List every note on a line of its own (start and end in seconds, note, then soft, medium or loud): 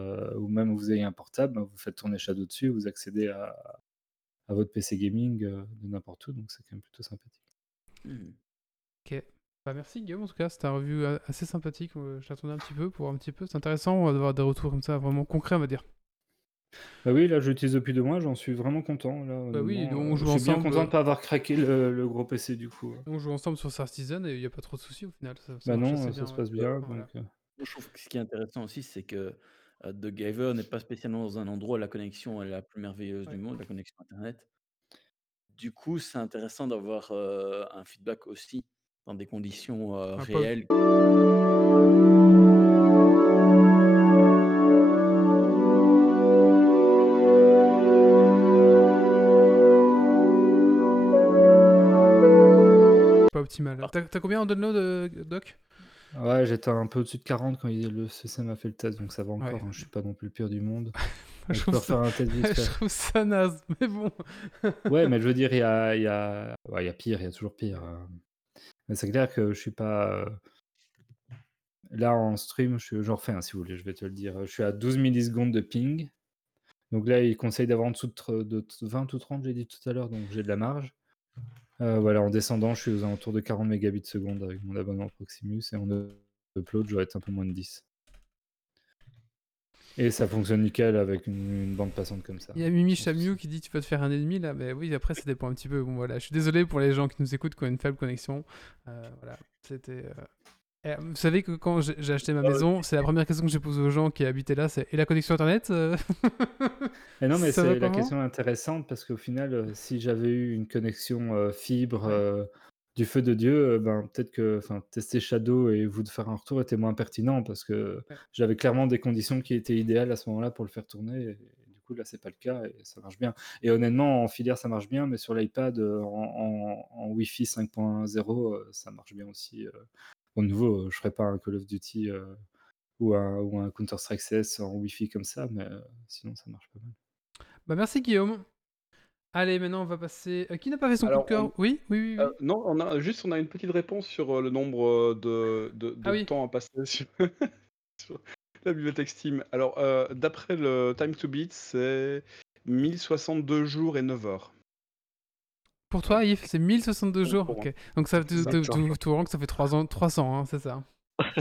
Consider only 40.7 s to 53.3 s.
40.70 45.23 F#3 medium
40.70 51.08 D4 medium
40.70 45.23 E4 medium
40.70 45.23 A4 medium
40.70 42.31 D5 medium
42.34 45.24 C#5 medium
45.27 51.09 G3 medium
45.27 51.09 B3 medium
45.27 51.09 F#4 medium
45.27 51.09 B4 medium
51.12 53.29 F#3 medium
51.12 53.29 A3 medium
51.12 53.29 D4 medium
51.12 53.29 E4 medium
51.12 53.29 A4 medium
51.12 52.18 C#5 loud
52.22 52.59 B4 loud
52.58 53.29 A4 loud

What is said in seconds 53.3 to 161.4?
Pas, optimales. T'as combien en download, Doc? Ouais, j'étais un peu au-dessus de 40 quand le CC m'a fait le test, donc ça va encore. Hein, je suis pas non plus le pire du monde. je, peux faire un test je trouve ça naze, mais bon. ouais, mais je veux dire, il y a, y, a... y a pire, il y a toujours pire. Mais c'est clair que je suis pas. Là, en stream, je j'en refais un si vous voulez, je vais te le dire. Je suis à 12 millisecondes de ping. Donc là, il conseille d'avoir en dessous de, 20 ou 30, j'ai dit tout à l'heure, donc j'ai de la marge. Euh, voilà, en descendant, je suis aux alentours de 40 mégabits seconde avec mon abonnement Proximus et en upload, je vais être un peu moins de 10. Et ça fonctionne nickel avec une, bande passante comme ça. Il y a Mimi Chamiou qui dit tu peux te faire un ennemi là, mais oui, après ça dépend un petit peu. Bon voilà, je suis désolé pour les gens qui nous écoutent qui ont une faible connexion. Euh, voilà, c'était. Euh, vous savez que quand j'ai acheté ma maison, c'est la première question que j'ai posée aux gens qui habitaient là, c'est et la connexion internet et Non, mais c'est la question intéressante parce qu'au final, si j'avais eu une connexion fibre du feu de Dieu, euh, ben, peut-être que tester Shadow et vous de faire un retour était moins pertinent parce que j'avais clairement des conditions qui étaient idéales à ce moment-là pour le faire tourner. Et, du coup, là, c'est pas le cas et ça marche bien. Et honnêtement, en filière, ça marche bien, mais sur l'iPad, euh, en, Wi-Fi 5.0, euh, ça marche bien aussi. Au nouveau, je ferai pas un Call of Duty ou un, ou un Counter-Strike CS en Wi-Fi comme ça, mais sinon, ça marche pas mal. Bah, merci Guillaume. Allez, maintenant on va passer. Euh, qui n'a pas fait son coup de cœur? oui, oui, oui. Euh, non, on a juste on a une petite réponse sur euh, le nombre de, de, de ah temps à passer sur, la bibliothèque Steam. Alors, d'après le Time to Beat, c'est 1062 jours et 9 heures. Pour toi, Yves, c'est 1062 jours. Donc ça, tout, tout, que ça fait 3 ans, 300, hein, c'est ça.